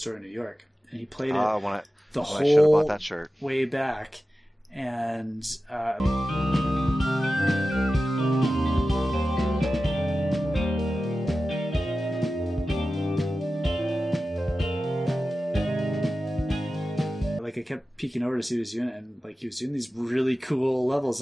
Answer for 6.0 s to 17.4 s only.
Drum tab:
HH |o---o---o---o---|o---o---o-------|o-o-o-o-o-o-o-o-|o-o-o-o-o-o-o-o-|
SD |----o-------o---|---oo-------o-oo|----o-------o---|---oo-------o---|
BD |o------oo-------|o------oo-------|o-----o---------|o------oo-------|

HH |o-o-o-o-o-o-o-o-|o-o-o-o-o-o-o-o-|
SD |----o-------o---|---oo-------o---|
BD |o------oo-------|o------oo-----o-|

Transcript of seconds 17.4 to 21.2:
like I kept peeking over to see what he was doing, and like he was doing these really cool levels.